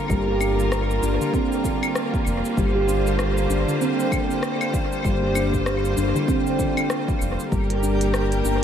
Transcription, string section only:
Already playing: D3 G3 A#3 F4 A#4
2.57 C5
7.52 A#3 G4 A#4

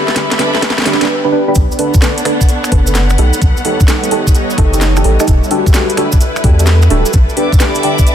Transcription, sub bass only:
1.56 B1
2.72 F#1
3.18 B1
3.42 B1
4.58 F#1
5.04 A1
5.28 E1
6.44 E2
6.90 D1
7.14 A1

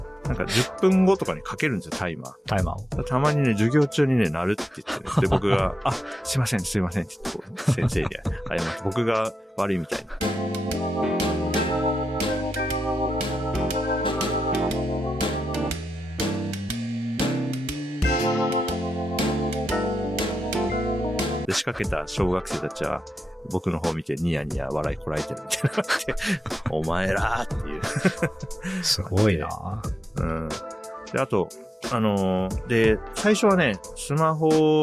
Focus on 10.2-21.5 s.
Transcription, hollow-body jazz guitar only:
11.03 F3 A3 D#4 G4
11.53 F3 A3 D#4 G4
13.54 F3 A3 D#4 G4
14.52 F3 A3 D#4 G4
15.53 E3 A#3 D4
16.19 E3 A#3 D4
17.19 E3 A#3 D4
18.18 D3 A3 C4 F4
19.19 D3 A3 C4 F4
19.69 G3 B3 F4 A4
20.54 G3 B3 F4 A4

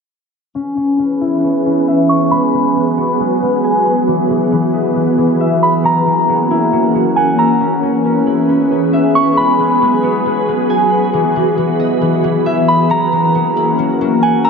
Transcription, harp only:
0.55 C#4
0.77 C#4
0.99 C#4
1.21 E4
1.44 C#4
1.66 C#4
1.88 E5
2.09 B5
2.31 G#3
2.53 G#3
2.76 G#3
2.97 B3
3.20 G#3
3.42 G#3
3.64 G#5
3.86 B5
4.07 E3
4.30 E3
4.52 E3
4.74 D#5
4.96 E3
5.18 E3
5.40 E5
5.62 D#6
5.84 F#3
6.06 F#3
6.29 F#3
6.51 E4
6.73 F#3
6.95 F#3
7.17 F#5
7.38 E6
7.61 C#4
7.83 C#4
8.05 C#4
8.27 E4
8.50 C#4
8.71 C#4
8.93 E5
9.15 B5
9.37 G#3
9.59 G#3
9.81 G#3
10.03 B3
10.26 G#3
10.48 G#3
10.70 G#5
10.91 B5
11.13 E3
11.36 E3
11.58 E3
11.80 D#5
12.01 E3
12.24 E3
12.46 E5
12.68 D#6
12.90 F#3
13.12 F#3
13.35 F#3
13.57 E4
13.79 F#3
14.01 F#3
14.23 F#5
14.45 E6

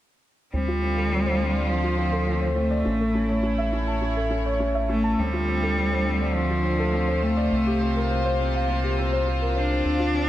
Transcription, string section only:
0.52 D3
0.65 A3
0.86 F4
1.34 C5
2.85 A2
3.05 E4
3.36 C#5
5.19 D3
6.08 F4
6.23 C5
7.51 C3
7.98 A#2
9.85 D3
10.12 A3

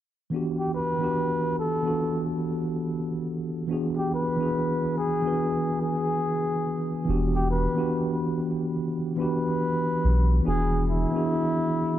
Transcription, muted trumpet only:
0.59 G4
0.75 B4
1.60 A4
3.97 G4
4.15 B4
4.98 G#4
5.82 G#4
7.35 G4
7.51 B4
9.19 B4
10.47 G#4
10.91 E4

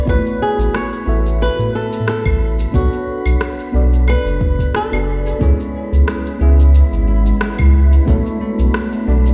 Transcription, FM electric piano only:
0.05 A3 B3 E4 F#4 C#5
1.06 B3 E4 F#4 A4 E5
2.72 B3 D4 F#4 A4 C#5
3.72 B3 D4 F#4 A4 D5
4.92 B3 D4 F#4 A4 D5
5.39 B3 C#4 E4 G#4 C#5
6.39 B3 C#4 E4 G#4 E5
8.05 B3 D4 F#4 A4 C#5
9.05 B3 D4 F#4 A4 D5

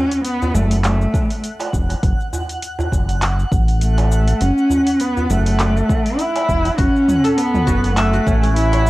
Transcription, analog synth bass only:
0.54 F#1
1.73 E1
2.03 F#1
2.92 F#1
3.52 A1
4.41 F#1
5.30 F#1
6.49 E1
6.78 F#1
7.67 F#1
8.27 A1

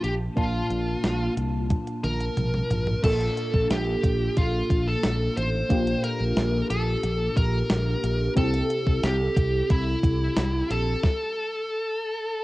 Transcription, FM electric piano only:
Already playing: F3 A#3 D4 A5
0.36 A#2 A#3 D4 F4 A5
3.02 A#2 A#3 D4 F4 A4
5.69 A#2 A#3 D4 F4 G4
8.36 C3 C4 E4 G4 A4

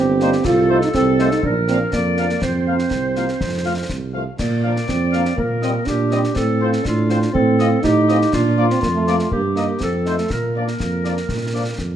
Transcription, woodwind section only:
Already playing: G4
0.45 A4
0.94 A4
1.45 A#4
1.93 D5
2.43 C5
4.39 D5
5.38 A#4
5.87 G4
6.37 A4
6.85 F4
7.34 A4
7.83 G4
8.33 F4
9.32 G4
9.82 A4
10.31 A#4

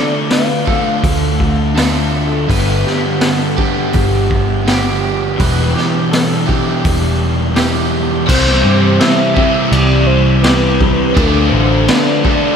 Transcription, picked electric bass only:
1.04 D2
2.50 G1
3.95 G1
5.40 E1
6.85 E1
8.29 C2
8.65 G2
9.72 C2
11.17 D2
11.53 A1

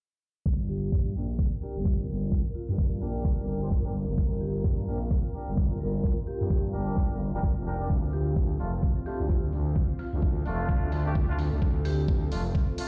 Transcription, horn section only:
1.15 D4 G4 A#4
1.62 D4 G4 A#4
3.01 D4 G4 A#4
3.48 D4 G4 A#4
3.62 D4 G4 C5
3.85 D4 G4 A#4
4.87 D4 G4 A#4
5.34 D4 G4 A#4
6.73 D4 G4 A#4
7.34 D4 G4 A#4
7.66 D4 G4 A#4
7.80 D4 G4 D5
8.60 A3 D4 F4
9.06 A3 D4 F4
10.46 A3 D4 F4
10.92 A3 D4 F4
11.06 A3 D4 G4
11.29 A3 D4 F4
12.32 A3 D4 F4
12.78 A3 D4 F4

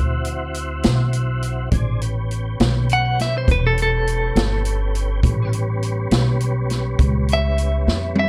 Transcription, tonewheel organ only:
Already playing: C4 E4 F#4
1.71 C4 D4 G#4
2.01 B3 C#4 G4
5.23 G3 B3 C#4

